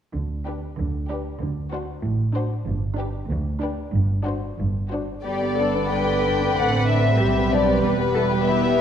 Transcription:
0.13 D2 D3
0.46 D4 G4 B4
0.78 D2 D3
1.10 D4 G4 B4
1.41 D2 D3
1.72 D4 F#4 C5
2.03 A1 A2
2.33 D4 F#4 C5
2.66 G1 G2
2.97 D4 G4 B4
3.28 D2
3.61 D4 G4 B4
3.92 G1 G2
4.24 D4 F#4 C5
4.58 G1 G2
4.90 D4 F#4 C5
5.23 G1 D3 G3 B3 G4 D5
5.41 B3
5.58 D4 A4
5.74 B3
5.91 G3 B4 G5
6.08 B3
6.25 D4
6.41 B3
6.56 A1 A3 C4 F#5
6.72 C4
6.88 D4 E5
7.03 C4
7.19 B1 G3 G4 B4
7.36 B3
7.51 D4 D5
7.66 B3
7.81 E1 G3 B3 G4 B4
7.97 B3
8.14 E4 A4
8.30 G4
8.46 E4 G4 E5
8.63 B3

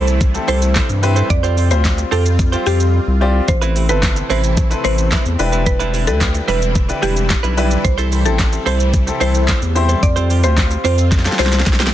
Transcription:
Already playing: C2 C3 E3 G3 A3 C4 E4
0.07 muted clean electric guitar stroke, closed hi-hat, shaker
0.21 kick, closed hi-hat, shaker
0.34 C4 E4 G4 A4, muted clean electric guitar stroke, closed hi-hat, shaker
0.48 C2 C4 E4 A4 C5, open hi-hat, shaker
0.62 muted clean electric guitar stroke, closed hi-hat, shaker
0.75 C4 E4 A4 C5, kick, snare, clap, closed hi-hat, shaker
0.89 G2, muted clean electric guitar stroke, closed hi-hat, shaker
1.02 C4 E4 G4 B4, muted clean electric guitar stroke, open hi-hat, shaker
1.16 C4 E4 A4 C5, closed hi-hat, shaker
1.30 F2 C4 F4 D5, muted clean electric guitar stroke, kick, closed hi-hat, shaker
1.43 C4 F4 G4 C5, closed hi-hat, shaker
1.57 C4 F4 G4 C5, open hi-hat, shaker
1.71 D2 C4 F4 G4 C5, muted clean electric guitar stroke, closed hi-hat, shaker
1.84 muted clean electric guitar stroke, kick, snare, clap, closed hi-hat, shaker
1.98 muted clean electric guitar stroke, closed hi-hat, shaker
2.11 F2 C4 F4 G4 A4 C5, open hi-hat, shaker
2.25 muted clean electric guitar stroke, closed hi-hat, shaker
2.39 muted clean electric guitar stroke, kick, closed hi-hat, shaker
2.52 C4 F4 G4 C5, closed hi-hat, shaker
2.66 F2 C4 F4 G4 C5, open hi-hat, shaker
2.80 muted clean electric guitar stroke, closed hi-hat, shaker
3.07 C2
3.21 C4 F4 G4 D5
3.48 A1 C3 E3 A3 C4 E4 C5, muted clean electric guitar stroke, kick, closed hi-hat, shaker
3.62 A3 C4 E4 B4, closed hi-hat, shaker
3.75 A3 C4 E4 B4, open hi-hat, shaker
3.89 G1 C4 E4 A4 B4, closed hi-hat, shaker
4.03 muted clean electric guitar stroke, kick, snare, clap, closed hi-hat, shaker
4.16 muted clean electric guitar stroke, closed hi-hat, shaker
4.30 A1 A3 C4 E4 B4 C5, open hi-hat, shaker
4.43 muted clean electric guitar stroke, closed hi-hat, shaker
4.57 kick, closed hi-hat, shaker
4.71 C4 E4 A4 B4, muted clean electric guitar stroke, closed hi-hat, shaker
4.84 A1 A3 C4 E4 B4 C5, open hi-hat, shaker
4.98 muted clean electric guitar stroke, closed hi-hat, shaker
5.11 A3 C4 E4 B4, kick, snare, clap, closed hi-hat, shaker
5.25 E2, muted clean electric guitar stroke, closed hi-hat, shaker
5.39 E1 D3 E3 G3 D4 E4 G4 B4, muted clean electric guitar stroke, open hi-hat, shaker
5.52 G3 D4 E4 B4, closed hi-hat, shaker
5.66 B4, kick, closed hi-hat, shaker
5.79 G3 D4 E4 B4, closed hi-hat, shaker
5.93 G3 D4 E4 B4, open hi-hat, shaker
6.07 D2 D4 E4 G4 A4 B4, muted clean electric guitar stroke, shaker
6.21 muted clean electric guitar stroke, kick, snare, clap, closed hi-hat, shaker
6.34 muted clean electric guitar stroke, closed hi-hat, shaker
6.48 E1 G3 D4 E4 B4, open hi-hat, shaker
6.61 muted clean electric guitar stroke, closed hi-hat, shaker
6.75 kick, closed hi-hat, shaker
6.89 D4 E4 G4 B4, muted clean electric guitar stroke, closed hi-hat, shaker
7.02 E1 G3 D4 E4 G4 B4, open hi-hat, shaker
7.16 muted clean electric guitar stroke, closed hi-hat, shaker
7.30 muted clean electric guitar stroke, kick, snare, clap, closed hi-hat, shaker
7.43 B1 G3 D4 E4 B4, closed hi-hat, shaker
7.57 G3 D4 E4 G4 B4, open hi-hat, shaker
7.71 muted clean electric guitar stroke, closed hi-hat, shaker
7.84 C2 C3 A3 C5, muted clean electric guitar stroke, kick, closed hi-hat, shaker
7.98 C4 E4 A4 C5, closed hi-hat, shaker
8.11 C4 E4 A4 C5, open hi-hat, shaker
8.25 A1 C4 E4 G4 A4, muted clean electric guitar stroke, closed hi-hat, shaker
8.39 muted clean electric guitar stroke, kick, snare, clap, closed hi-hat, shaker
8.52 muted clean electric guitar stroke, closed hi-hat, shaker
8.66 C2 C4 E4 A4 C5, open hi-hat, shaker
8.80 muted clean electric guitar stroke, closed hi-hat, shaker
8.94 kick, closed hi-hat, shaker
9.07 C4 E4 G4 A4, muted clean electric guitar stroke, closed hi-hat, shaker
9.20 C2 C4 E4 A4 C5, open hi-hat, shaker
9.34 muted clean electric guitar stroke, closed hi-hat, shaker
9.48 C4 E4 A4 C5, kick, snare, clap, closed hi-hat, shaker
9.62 E2, muted clean electric guitar stroke, closed hi-hat, shaker
9.75 C4 E4 G4 C5, muted clean electric guitar stroke, open hi-hat, shaker
9.89 C4 E4 A4 C5, closed hi-hat, shaker
10.02 F2 C4 F4 D5, muted clean electric guitar stroke, kick, closed hi-hat, shaker
10.16 C4 F4 G4 C5, closed hi-hat, shaker
10.29 C4 F4 G4 C5, open hi-hat, shaker
10.43 D2 C4 F4 G4 C5, muted clean electric guitar stroke, closed hi-hat, shaker
10.57 muted clean electric guitar stroke, kick, snare, clap, closed hi-hat, shaker
10.71 muted clean electric guitar stroke, closed hi-hat, shaker
10.84 F2 C4 F4 G4 C5, open hi-hat, shaker
10.98 muted clean electric guitar stroke, closed hi-hat, shaker
11.12 kick, snare, closed hi-hat, shaker
11.19 snare
11.25 C4 F4 G4 A4, muted clean electric guitar stroke, snare, closed hi-hat, shaker
11.32 snare
11.39 C2 C4 F4 G4 C5, snare, open hi-hat, shaker
11.46 snare
11.52 muted clean electric guitar stroke, snare, closed hi-hat, shaker
11.60 snare
11.66 B1, muted clean electric guitar stroke, kick, snare, closed hi-hat, shaker
11.73 snare
11.80 C4 F4 G4 C5, snare, closed hi-hat, shaker
11.87 snare

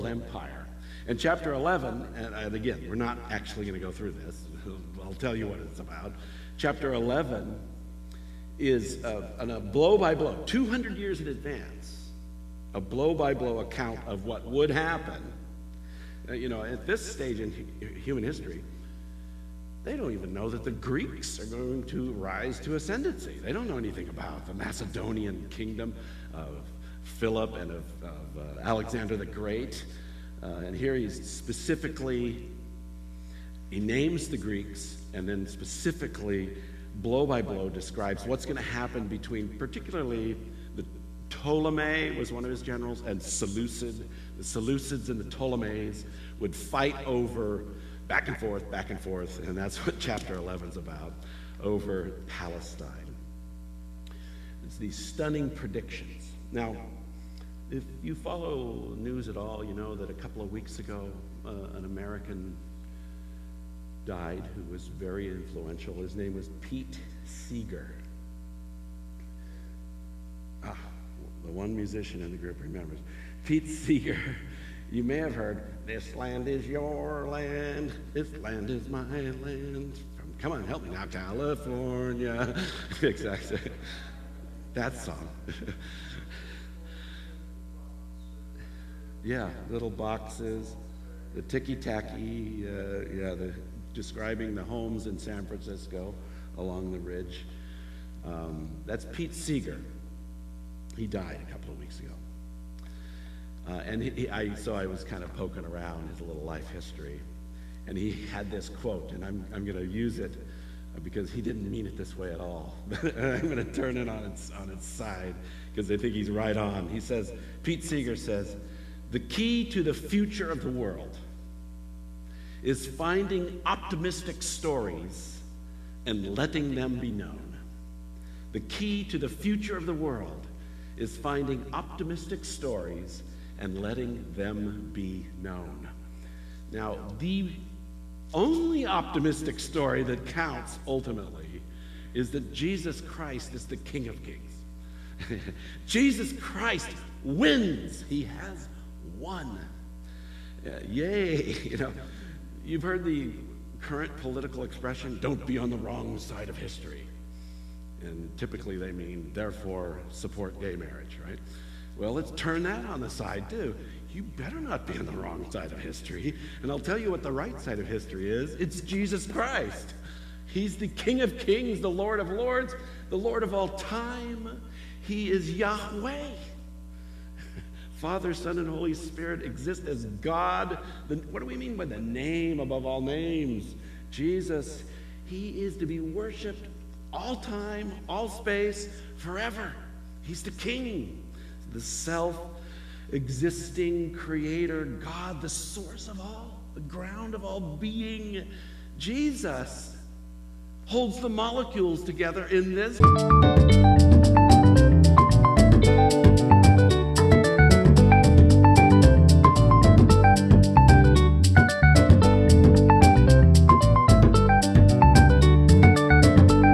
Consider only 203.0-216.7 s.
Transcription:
Already playing: F#2 D3 G3 D4 A4
203.04 D6, high conga, maracas
203.16 E5, maracas
203.30 D2 D6
203.42 D4 C5 F#5, low conga
203.56 D2, high conga, maracas
203.70 G1 G2 A4, maracas
203.84 G5
203.96 E1 D4, maracas
204.12 high conga, maracas
204.23 G1 A2, maracas
204.37 A5
204.49 B2 G5, high conga, low conga, maracas
204.63 G2 B4, maracas
204.76 C2 C3 C5, maracas
204.92 E2
205.04 D4, maracas
205.18 C6, high conga, maracas
205.29 A1 B2, maracas
205.45 C6
205.57 G#1 A2 E5, low conga, maracas
205.72 high conga, maracas
205.83 G1 D3 B3 A4, muted steel-string acoustic guitar stroke, maracas
205.87 D4 A4
205.98 G5
206.10 D4, maracas
206.24 G1, high conga, maracas
206.37 B2, maracas
206.51 G2 A5
206.63 C3 G5, high conga, low conga, maracas
206.78 B4, maracas
206.90 D2 D3 F#4, maracas
207.16 F#2 A4, maracas
207.31 E5, high conga, maracas
207.44 E3 D5, maracas
207.58 D2 F#5
207.70 F#3 E5, low conga, maracas
207.85 D2, high conga, maracas
207.96 G1 G2 D3 B3 A4, muted clean electric guitar stroke, muted steel-string acoustic guitar stroke, maracas
208.12 G5
208.23 E1 D4, low conga, maracas
208.37 high conga, maracas
208.50 G1, maracas
208.64 A5
208.76 D3 G4 G5, low conga, maracas
208.90 G2 B4, maracas
209.02 C2 C3 C5, low conga, maracas
209.17 E2
209.29 D4, maracas
209.44 C6, high conga, maracas
209.55 A1 B2 D5, maracas
209.71 C6
209.81 G1 A2 E5, low conga, maracas
209.98 high conga, maracas
210.09 G1 G2 A4, maracas
210.24 G5
210.36 D4, maracas
210.50 G1, high conga, maracas
210.63 maracas
210.76 C2 A5
210.88 D3 G4 G5, high conga, low conga, maracas
211.04 B4, maracas
211.15 D2 F#4, muted steel-string acoustic guitar stroke, maracas
211.42 F#2, maracas
211.57 F#5, high conga, maracas
211.69 D5, maracas
211.82 D2 F#5
211.95 D4 C5 E5, low conga, maracas
212.09 F#2, high conga, maracas
212.21 G1 G2 D3 B3 D4 A4, maracas
212.47 E1 D4, maracas
212.64 high conga, maracas
212.74 G1, maracas
212.90 A5
213.02 G4 G5, high conga, low conga, maracas
213.16 B1 B4, maracas
213.27 C2 C3 C5, maracas
213.42 E2
213.55 muted steel-string acoustic guitar stroke, maracas
213.69 C6, high conga, maracas
213.81 A1 B2 D5, maracas
213.96 C6
214.08 G#1 A2 E5, low conga, maracas
214.22 high conga
214.34 G1 G2 A4, maracas
214.49 G5
214.62 D4, maracas
214.75 G1, high conga
214.89 B2, maracas
215.02 C#2 A5
215.15 C3 G5, high conga, low conga, maracas
215.29 B4, maracas
215.42 D2 D3 F#4, maracas
215.69 F#2 A4, maracas
215.83 F#5, high conga, maracas
215.96 D5, maracas
216.10 D2 F#5
216.22 D4 C5 E5, low conga, maracas
216.36 F#2, high conga, maracas
216.48 G1 G2 A4, maracas
216.63 G5

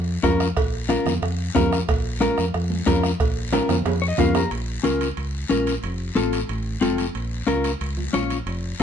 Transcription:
Already playing: F2
0.23 F2 C#4 F4 A#4, bombo low, bombo rim, cowbell, high conga, low timbale, short guiro
0.40 bombo rim, short guiro
0.57 A#1, bombo low, bombo rim, cowbell, long guiro
0.89 C#4 F4 A#4, bombo rim, cowbell, high conga, short guiro
1.06 F2, bombo rim, low conga, short guiro
1.22 F2, bombo rim, cowbell, long guiro
1.55 F2 C#4 F4 A#4, bombo low, bombo rim, cowbell, high conga, low conga, low timbale, short guiro
1.72 bombo rim, short guiro
1.89 A#1, bombo low, bombo rim, cowbell, long guiro
2.20 C#4 F4 A#4, bombo rim, cowbell, high conga, short guiro
2.38 F2, bombo rim, short guiro
2.54 F2, bombo rim, cowbell, long guiro
2.70 high conga
2.86 F2 C#4 F4 A#4, bombo low, bombo rim, cowbell, high conga, low timbale, short guiro
3.03 bombo rim, short guiro
3.20 A#1, bombo low, bombo rim, cowbell, long guiro
3.52 C#4 F4 A#4, bombo rim, cowbell, high conga, high timbale, short guiro
3.69 F2, bombo rim, low conga, high timbale, short guiro
3.86 F2, bombo rim, cowbell, low timbale, long guiro
4.02 C#5
4.08 D#5
4.18 F2 C#4 F4 A#4 F5, bombo low, bombo rim, cowbell, high conga, low conga, low timbale, short guiro
4.35 A#5, bombo rim, low timbale, short guiro
4.51 A#1, high timbale, long guiro
4.83 C#2 C#4 F4 A#4, high conga, high timbale, short guiro
5.01 high timbale, short guiro
5.17 C#2, high timbale, long guiro
5.49 A#1 C#4 F4 A#4, high conga, high timbale, short guiro
5.67 high timbale, short guiro
5.83 F1, high timbale, long guiro
6.15 A1 C4 F4 A4, high conga, high timbale, short guiro
6.33 high timbale, short guiro
6.49 A1, high timbale, long guiro
6.81 F1 C4 F4 A4, high conga, high timbale, short guiro
6.98 high timbale, short guiro
7.15 A#1, high timbale, long guiro
7.47 C#2 C#4 F4 A#4, high conga, high timbale, short guiro
7.64 high timbale, short guiro
7.81 C#2, high timbale, long guiro
7.97 high conga
8.13 A#1 C#4 F4 C#5, high conga, high timbale, short guiro
8.30 high timbale, short guiro
8.46 F1, high timbale, long guiro

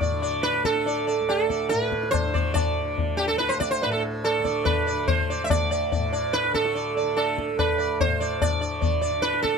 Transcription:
Already playing: D2 A2 D3
0.01 D5, tabla tin, tabla ge
0.11 D3
0.22 D5, tabla na
0.43 B4, tabla te
0.54 tabla te
0.65 D3 A4, tabla ke
0.76 tabla te
0.86 D5, tabla tin
1.07 D5, tabla na
1.20 D2
1.29 A4, tabla na
1.50 D5, tabla ke
1.69 A2 B4, tabla te
1.82 tabla te
1.92 tabla ke
2.03 tabla te
2.11 C5, tabla na, tabla ge
2.26 D3
2.34 D5, tabla ge
2.54 D5, tabla na, tabla ge
2.79 D3
2.98 tabla tin, tabla ge
3.17 G4, tabla na
3.28 A4
3.32 D2
3.38 B4, tabla te
3.49 C5, tabla te
3.60 D5, tabla ke
3.71 C5, tabla te
3.82 A2 B4, tabla tin
3.92 A4
4.24 A4, tabla na
4.39 D3
4.44 D5, tabla ke
4.65 B4, tabla na, tabla ge
4.87 D5
4.92 D3
5.08 C5, tabla tin, tabla ge
5.30 D5
5.44 D2 E5
5.50 D5, tabla na, tabla ge
5.71 D5
5.92 D5, tabla tin, tabla ge
5.97 A2
6.13 D5, tabla na
6.33 B4, tabla te
6.44 tabla te
6.50 D3
6.54 A4, tabla ke
6.65 tabla te
6.75 D5, tabla tin
6.97 D5
7.03 D3
7.17 A4, tabla na
7.38 tabla ke
7.55 D2
7.59 B4, tabla na, tabla ge
7.78 D5
8.00 C5, tabla tin, tabla ge
8.06 A2
8.20 D5
8.42 D5, tabla na, tabla ge
8.59 D3 D5
8.81 D5, tabla tin, tabla ge
9.02 D5
9.10 D3
9.22 B4, tabla te
9.34 tabla te
9.42 A4, tabla ke

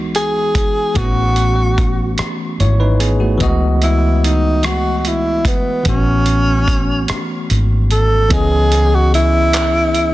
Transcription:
Already playing: C#2 E3 G#3 B3 D#4 F#4
0.15 G#4, closed hi-hat
0.55 G#1, kick, closed hi-hat
0.94 A1 E3 A3 B3 F#4, kick, closed hi-hat
0.98 C4 F#4
1.05 C#4
1.36 closed hi-hat
1.78 kick, closed hi-hat
2.18 muted fingered electric bass stroke, cross-stick, closed hi-hat
2.60 G#1 E4 C#5, closed hi-hat
2.80 D#4 B4
3.00 B3 G#4, closed hi-hat
3.20 A3 F#4
3.38 C#2 E3 G#3 B3 D#5, kick, closed hi-hat
3.43 F#4
3.82 E4, closed hi-hat
4.24 D#4, closed hi-hat
4.63 F#4, cross-stick, closed hi-hat
4.98 F#4
5.05 E4, closed hi-hat
5.45 G#1 B3, kick, closed hi-hat
5.83 A1 E3 A3 B3, kick, closed hi-hat
5.88 C#4 F#4
6.26 closed hi-hat
6.68 kick, closed hi-hat
7.08 muted fingered electric bass stroke, cross-stick, closed hi-hat
7.50 G#1, closed hi-hat
7.91 A4, closed hi-hat
8.29 C#2 E3 B3 C#4 D#5, kick, closed hi-hat
8.33 G#4
8.72 closed hi-hat
8.94 F#4
9.14 E4, closed hi-hat
9.53 clap, closed hi-hat
9.95 closed hi-hat

